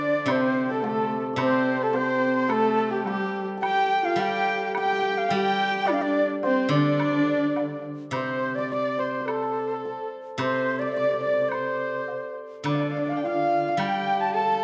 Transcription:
Already playing: D3 D4 C5 D5 F5
0.26 C3 C4 C5, high woodblock
0.31 C5
0.35 A4
0.41 C5
0.70 A4
0.83 A3 A4, low woodblock
1.33 C3 D5
1.37 C4 C5, high woodblock
1.42 C5
1.82 A4
1.93 C4 C5, low woodblock
2.36 C5
2.48 A3 A4, high woodblock
2.91 G4
3.05 G3 G4, high woodblock, low woodblock
3.57 A5
3.62 G4 G5, high woodblock
4.05 F4 F5
4.16 G3 G5, low woodblock
4.20 G4 G5
4.75 G4 G5, high woodblock
4.86 G5
4.92 G5
4.99 G5
5.12 G5
5.18 F5 G5
5.29 G3 G5, low woodblock
5.33 G4 G5
5.85 D5, high woodblock
5.91 D4 D5 F5
6.00 D5
6.05 D4
6.43 C4 C5, low woodblock
6.69 D3 D5
6.74 D4 D5
7.00 high woodblock
7.56 high woodblock, low woodblock
8.11 C3 C5, high woodblock
8.16 C5
8.55 D5
8.70 D5
8.98 C5
9.20 C5
9.26 A4, high woodblock
9.36 C5
9.42 A4
9.52 C5
9.58 A4
9.67 C5
9.75 A4
9.85 A4
10.38 C3 C5, high woodblock
10.79 D5
10.85 D5
10.92 D5
10.96 D5
11.04 D5
11.13 D5
11.21 D5
11.26 D5
11.33 D5
11.42 D5
11.47 C5 D5
11.52 C5, high woodblock
12.08 low woodblock
12.64 D3 D4 D5, high woodblock
12.68 D5
12.74 D5 F5
12.81 D5
12.90 D5 F5
12.97 D5
13.06 D5 F5
13.12 D5
13.17 G5
13.23 F4 F5
13.68 F5
13.77 G3 G4 G5, high woodblock
13.82 G5
14.20 A5
14.34 A4 A5
14.38 A5

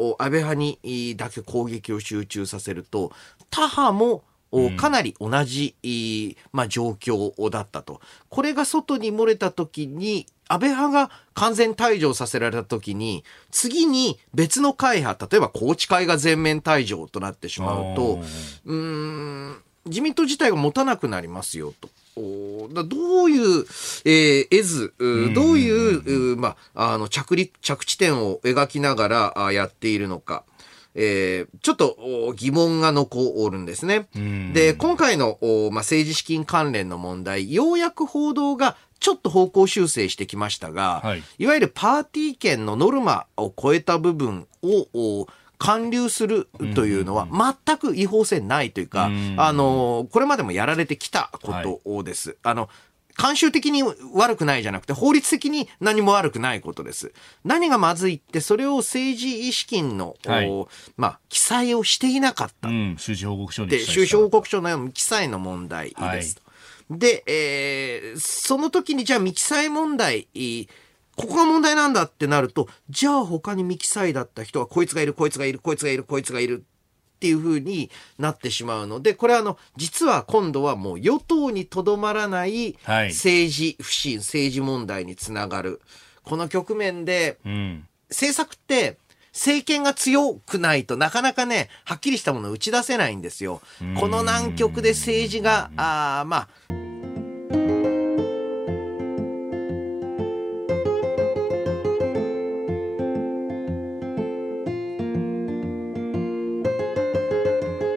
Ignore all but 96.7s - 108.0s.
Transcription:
Already playing: F2 F4
97.03 C4
97.16 A3
97.50 C4 D#4
97.65 F2 G#4
97.84 C5
98.17 A3 A4
98.67 F2 F4
98.99 C4
99.18 A3
99.52 F4
99.69 F2
100.02 C4
100.18 A3 A4
100.69 F2 C5
100.85 G#4
101.02 C4 C5
101.17 A3 C5
101.36 G#4
101.50 F4 C5
101.66 F2 C5
101.84 G#4
102.00 C4 C5
102.15 A3 A4
102.68 F2 F4
102.99 C4
103.15 A3
103.50 F4
103.67 F2
104.02 C4
104.17 A3 A4
104.66 A#2 F4
104.99 A#3
105.15 F3
105.48 D4
105.62 F2
105.95 A#3
106.14 F3 F4
106.64 A#2 C5
106.79 G#4
106.96 D4 C5
107.13 A#3 C5
107.31 G#4
107.45 D4 C5
107.61 C5
107.66 F2
107.81 G#4

